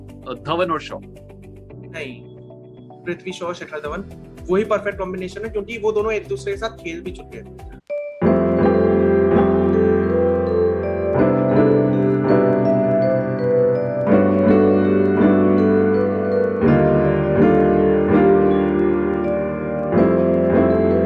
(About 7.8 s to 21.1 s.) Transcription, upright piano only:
8.22 F2 G3 A3
8.27 C4 E4
8.59 F2 G3 A3
8.64 C4 G4
9.31 F2 G3 A3
9.36 C4 G4
11.14 C3 G3 B3
11.19 D4 E4
11.51 C3 G3 B3
11.57 D4 E4
12.24 B2 C3 G3
12.30 D4 E4
14.06 G2 A3 B3
14.12 D4 F#4
14.43 G2 A3 B3
14.49 D4 F#4
15.17 G2 A3 B3
15.22 D4 E4
16.61 D#2 G3 A#3
16.67 D3 F4
17.35 D#2 G3 A#3
17.41 D4 F4
18.08 D#2 G3 A#3
18.13 D4 F4
19.92 F2 G3 A3
19.98 C4 E4
20.50 F2 G3 A3
20.55 C4 E4

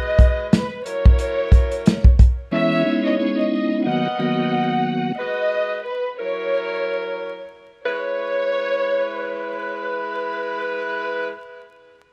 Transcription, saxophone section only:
Already playing: G#3 F#4 B4
0.86 F#3 E4 A#4
2.53 G#3 E4 C#5
3.86 B3 A#4 D#5
5.19 G#3 F#4 B4
6.19 F#3 E4 A#4
7.86 G#3 E4 B4

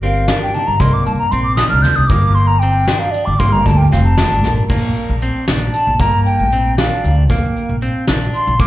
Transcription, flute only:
0.04 F5
0.42 G5
0.54 A5
0.67 A#5
0.80 C6
0.93 D6
1.06 A5
1.19 A#5
1.31 C6
1.43 D6
1.56 D#6
1.69 F6
1.82 G6
1.96 D#6
2.07 D6
2.35 C6
2.47 A#5
2.59 G5
2.99 F5
3.11 D5
3.25 D6
3.39 C6
3.52 A#5
3.66 A5
3.77 G5
3.92 F5
4.04 A5
5.73 A5
6.00 A#5
6.25 G5
6.79 F5
8.35 C6
8.60 D6

